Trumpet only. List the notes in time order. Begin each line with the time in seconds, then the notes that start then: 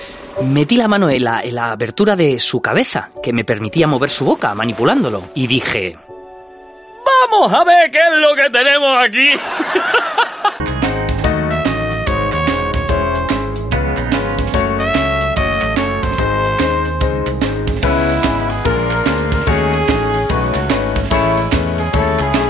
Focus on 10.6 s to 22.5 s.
11.50 E5
11.65 D#5
12.07 C#5
12.33 C#5
12.74 C#5
12.89 C5
14.79 E5
15.36 D#5
15.78 C#5
16.03 C5